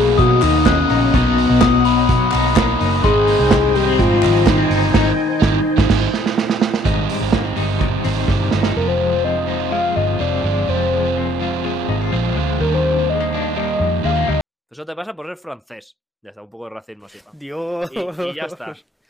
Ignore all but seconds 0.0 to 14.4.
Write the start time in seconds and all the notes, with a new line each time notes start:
Already playing: B1 B2 F#3 A#3 D#4 G#4 D#5 F#5 B5
0.18 B2 F#3 F#4 D#6, kick, closed hi-hat
0.41 D#2 B2 F#3 A#3 D#4, clap, open hi-hat
0.65 B2 F#3 A#3 C#4 D#4 F#6, kick, snare, clap, closed hi-hat
0.90 A#1 C#4 D#4, open hi-hat
1.13 B1 B2 F#3 B3 D#4, kick, closed hi-hat
1.38 open hi-hat
1.49 B1 F#3 D#4
1.61 F#3 D#6, kick, snare, clap, closed hi-hat
1.84 B2 F#3 D#4 B5, open hi-hat
2.09 B2 F#3, kick, closed hi-hat
2.32 B1 B2 F#3 A#3 D#4, clap, open hi-hat
2.56 B2 F#3 A#3 D#4, kick, snare, clap, closed hi-hat
2.80 F#1 D#4, open hi-hat
3.04 G#1 G#2 D#3 C4 D#4 G#4 D#5 G5 G#5 C6, kick, closed hi-hat
3.27 A#3, open hi-hat
3.39 C2 C4 D#4
3.51 G3, kick, snare, clap, closed hi-hat
3.75 D#3 G3 A#3 C4 D#4 G4, open hi-hat
3.87 C4
3.99 G#2 G3 F4, kick, closed hi-hat
4.22 G#1 D#3 G3 C4 D#4, clap, open hi-hat
4.46 D#3 G3 A#3 C4 D#4, kick, snare, clap, closed hi-hat
4.58 C4
4.70 G1 D#4, open hi-hat
4.94 G#1 G#2 D#3 G3 C4 D#4, kick, snare, crash
5.40 G#1 G3 C4 D#4, kick, snare
5.77 G#1 D#3 G3 C4 D#4, kick, snare
5.89 G#1 D#3 G3 C4 D#4, kick, snare, crash
6.14 snare
6.26 snare
6.38 snare
6.50 snare
6.61 snare
6.74 snare
6.84 G#1 G#2 D#3 G3 C4 D#4, kick, closed hi-hat
7.09 G3, open hi-hat
7.20 G#1 G3 C4 D#4
7.32 A#3, kick, snare, closed hi-hat
7.45 C4
7.56 G1 D#3 G3 C4 D#4, open hi-hat
7.80 D#3, kick, closed hi-hat
8.04 G#1 D#3 G3 C4 D#4, open hi-hat
8.28 G1 D#3 G3 C4 D#4, kick, snare
8.51 G1 D#4, snare
8.63 G3 C4 D#4, snare
8.76 F1 F3 G#3 C4 F4 A#4
8.88 C5
9.00 G#3
9.11 G#3 C4 F4
9.24 C4 D#5
9.47 F3 G#3 C4 D#4 F4
9.60 F4
9.71 F3 G#3 C4 F4 F5
9.96 G1 F4 D#5
10.19 F1 F3 G#3 C4 F4 D5
10.42 G1 F3 G#3 C4 F4
10.67 F1 F3 G#3 C4 F4 C5
10.93 G#3
11.04 G#3 C4 F4
11.17 C4
11.40 F3 G#3 C4 F4
11.63 F3 G#3 C4 F4
11.88 G#1 D#4
12.01 F4
12.12 A#1 F3 G#3 C4 F4
12.36 D2 F3 G#3 C4 F4
12.59 D#2 D#3 G3 A#3 D4 A#4
12.74 C5
12.85 G3
12.96 G3 A#3 D4
13.09 G#3 D#5
13.20 A#3
13.33 D#3 G3 A#3 D4
13.55 D#3 G3 A#3 D#5
13.80 F2
14.03 D#2 D#3 G3 G#3 A#3 D4 F5
14.15 A#3
14.27 D2 D#3 G3 A#3 D4 D#5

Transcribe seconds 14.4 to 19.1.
Eso te pasa por ser francés. Ya está, un poco de racismo así. Dios. Y, y ya está.